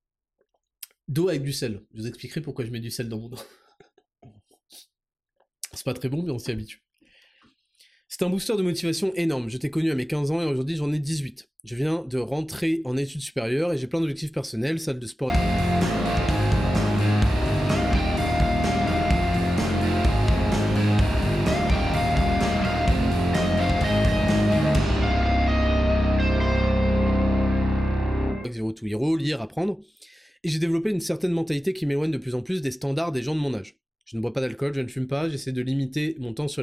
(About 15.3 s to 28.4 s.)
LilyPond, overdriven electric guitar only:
\new Staff \with { instrumentName = "Overdriven electric guitar" } { \clef bass \time 4/4 \key c \minor \tempo 4 = 128 <f, c f a c' f'>4. <f, c f a c' f'>8 <aes, ees aes c' ees' aes'>4. <aes, ees aes c' ees' aes'>8 | <c, g, c g ees'>4. <ees, bes, ees g bes ees'>4. <ees, bes, ees g bes ees'>4 | <f, c f a c' f'>4. <f, c f a c' f'>8 <aes, ees aes c' ees' aes'>4. <aes, ees aes c' ees' aes'>8 | <c, g, c g ees'>4. <ees, bes, ees g bes ees'>4. <ees, bes, ees g bes ees'>4 |
<f, c f a c' f'>4. <f, c f a c' f'>8 <aes, ees aes c' ees' aes'>4. <aes, ees aes c' ees' aes'>8 | <c, g, c g ees'>1~ | <c, g, c g ees'>1 | }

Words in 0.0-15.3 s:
D'eau avec du sel. Je vous expliquerai pourquoi je mets du sel dans mon eau. C'est pas très bon, mais on s'y habitue. C'est un booster de motivation énorme. Je t'ai connu à mes 15 ans et aujourd'hui j'en ai 18. Je viens de rentrer en études supérieures et j'ai plein d'objectifs personnels, salle de sport